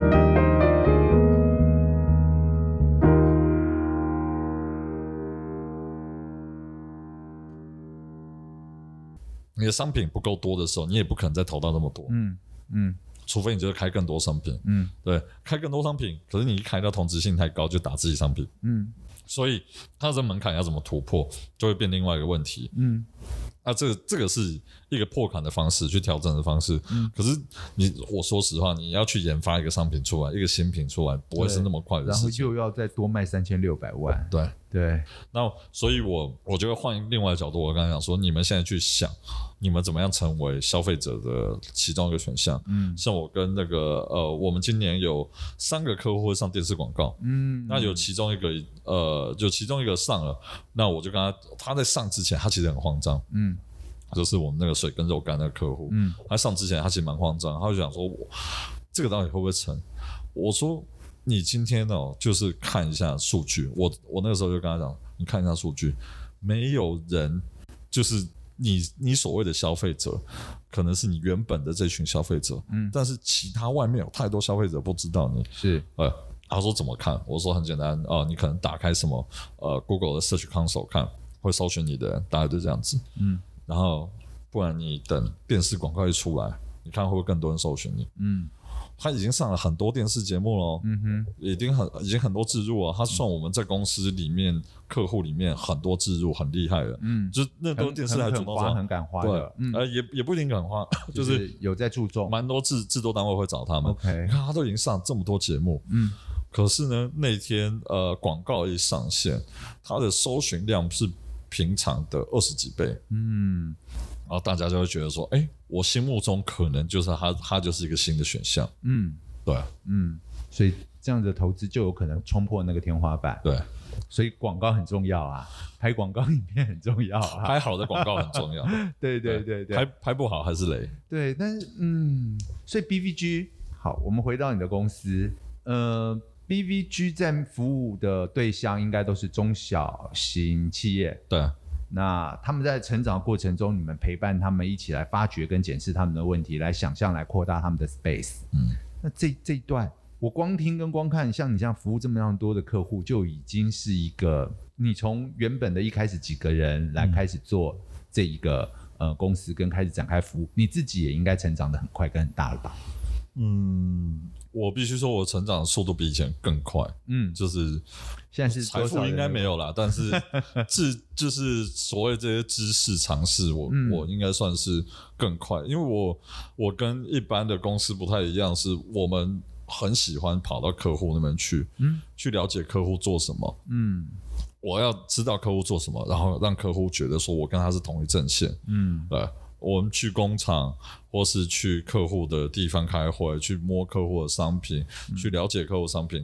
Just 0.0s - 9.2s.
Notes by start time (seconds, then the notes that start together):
Already playing: D#2 F3 G3 A#3 D4 D#4 G4 A#4
0.12 D#2 G4 D#5
0.36 D#4 C5
0.61 F4 D5
0.85 D2 G#4 D#5
1.09 D#2 G#3 A#3 B3
1.59 D#2
2.08 D#2
2.80 D2
3.01 D#2 D#4 F4 G4
3.05 A#4